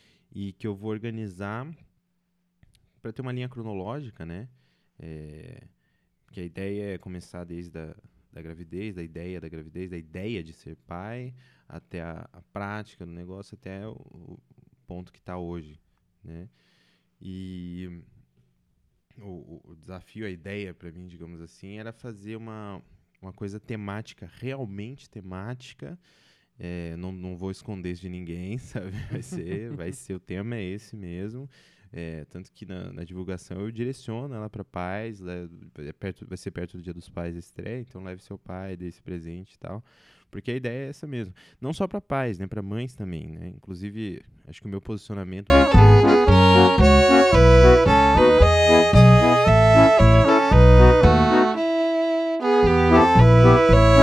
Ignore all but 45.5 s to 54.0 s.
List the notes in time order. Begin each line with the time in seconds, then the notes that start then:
Already playing: F4 C#5
45.51 G#3 C#4 F4
45.67 C#4 A4
45.74 G#1 B3 G#4
46.02 G#3 B3 C#4 F4
46.06 G#4
46.26 F#2 C#4 A#4
46.54 A#3 C#4 F#4
46.78 C#2 F#4 C#5
47.09 A#3 C#4 F#4
47.32 B1 E4 B4
47.62 B3 E4 F#4
47.85 C#2 C#4 A4
48.15 D#2 B3 D#4 F#4 B4
48.39 E2 G#4 D#5
48.68 B3 E4 G#4
48.93 B1 G#4 D#5
49.21 B3 E4 G#4
49.44 A1 A4 E5
49.75 C#4 E4 A4
49.98 A1 E4 C#5
50.25 C#4 E4 A4
50.51 B1 D#4 B4
50.78 B3 D#4 F#4
51.02 D#2 A3 F#4
51.30 B3 D#4 F#4
51.56 E4
52.41 B3 G#4
52.63 E2 G4
52.67 B3
52.90 B3 E4 G4
52.95 C4 A4
53.15 A#1 B4
53.21 E4
53.43 B3 E4 G4
53.69 A1 C#5
53.73 E4
53.96 A3 C#4 E4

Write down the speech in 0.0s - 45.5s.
E que eu vou organizar para ter uma linha cronológica, né? É, que a ideia é começar desde a da gravidez, da ideia da gravidez, da ideia de ser pai, até a, a prática do negócio, até o, o ponto que está hoje, né? E o, o- desafio, a ideia para mim, digamos assim, era fazer uma, uma coisa temática, realmente temática. É, não, não vou esconder isso de ninguém, sabe? Vai ser, vai ser o tema é esse mesmo. É, tanto que na, na divulgação eu direciono ela para pais, le- é perto, vai ser perto do Dia dos Pais a estreia, então leve seu pai, dê esse presente e tal. Porque a ideia é essa mesmo. Não só para pais, né? Para mães também, né? Inclusive, acho que o meu posicionamento